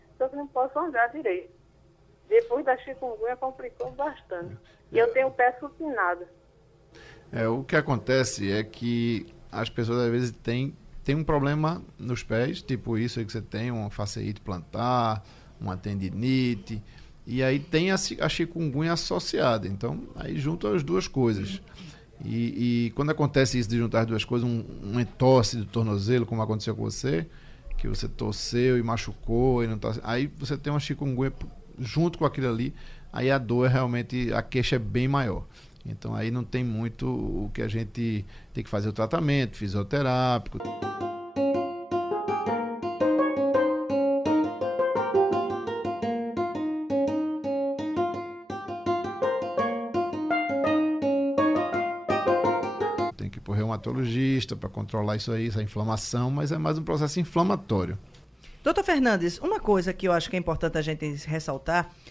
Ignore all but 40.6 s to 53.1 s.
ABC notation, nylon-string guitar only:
X:1
M:5/4
L:1/8
Q:1/4=168
K:Bbdor
V:1 name="Nylon-string guitar"
F G F2 D F2 F2 G | B,2 F E2 D E2 D2 | E F F2 G F F G B F | B,2 F E2 D E2 D2 |
E F F2 G F F G B F | B,2 F E2 D E2 D2 | E F F2 G F F G B F |]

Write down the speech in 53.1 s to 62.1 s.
tem que ir para o reumatologista para controlar isso aí, essa inflamação, mas é mais um processo inflamatório. Doutor Fernandes, uma coisa que eu acho que é importante a gente ressaltar